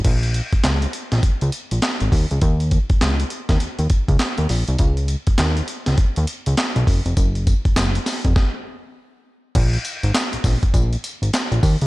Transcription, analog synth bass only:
X:1
M:4/4
L:1/16
Q:"Swing 16ths" 1/4=101
K:Abmix
V:1 name="Analog synth bass" clef=bass
B,,,3 z D,,2 z B,,, z D,, z B,,, z A,,, E,, D,, | E,,3 z D,,2 z E,, E,, E,, z D,, z E,, B,,, C,, | D,,3 z E,,2 z D,, z E,, z D,, z _C,, G,,, F,,, | G,,,3 z G,,,2 z F,,, z8 |
B,,,2 z A,,, z B,,, B,,, z B,,,2 z A,,, z B,,, E,, D,, |]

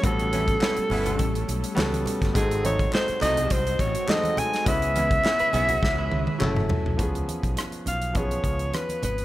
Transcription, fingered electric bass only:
X:1
M:4/4
L:1/16
Q:"Swing 16ths" 1/4=104
K:C#phr
V:1 name="Fingered electric bass" clef=bass
A,,,4 z2 =G,,,2 A,,,2 B,,, z C,,2 z F,,, | G,,,4 z2 ^B,,,2 B,,,2 A,,, z4 z | C,,4 z2 B,,,2 C,,2 C,, z F,,,2 z B,,, | C,,2 z B,,, z2 B,,,4 C,,2 z2 G,,,2 |]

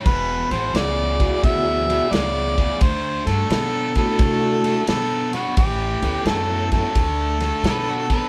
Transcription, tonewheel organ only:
X:1
M:4/4
L:1/8
Q:"Swing" 1/4=87
K:D
V:1 name="Tonewheel organ"
z3 [B,EF^Gd]3 z2 | z3 [A,DEFA]3 z2 | z [B,CEAg]3 z4 |]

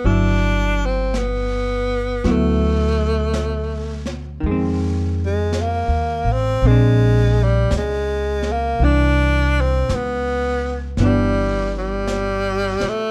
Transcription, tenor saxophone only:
X:1
M:4/4
L:1/16
Q:"Swing" 1/4=55
K:G
V:1 name="Tenor saxophone"
D2 C2 B,4 A,6 z2 | z2 _A,2 _B,2 C2 A,2 G,2 A,2 B,2 | D2 C2 B,3 z G,2 G,4 A,2 |]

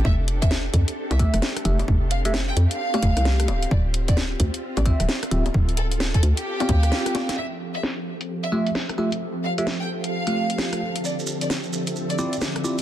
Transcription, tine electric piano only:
X:1
M:4/4
L:1/16
Q:"Swing 16ths" 1/4=131
K:F
V:1 name="Tine electric piano"
z8 z2 [A,Ge] z3 [A,Ge] z | z3 [A,Ge] z4 z [A,Gf]4- [A,Gf] z2 | z8 z2 [CFGe] z3 [CFGe] z | z8 z [CFGf]6- [CFGf] |
z8 z2 [A,FGe] z3 [A,FGe] z | z3 [A,FGe] z4 z [A,FGf]4- [A,FGf] z2 | z8 z2 [CEFGd] z3 [CEFGd] z |]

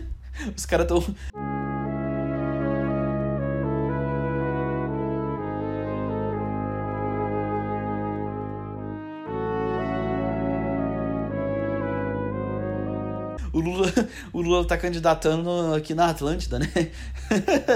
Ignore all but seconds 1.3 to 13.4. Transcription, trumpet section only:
X:1
M:4/4
L:1/8
Q:1/4=60
K:C#m
V:1 name="Trumpet section"
C4 E2 F E | D2 ^B, E D2 B, D | F2 C2 E2 D2 |]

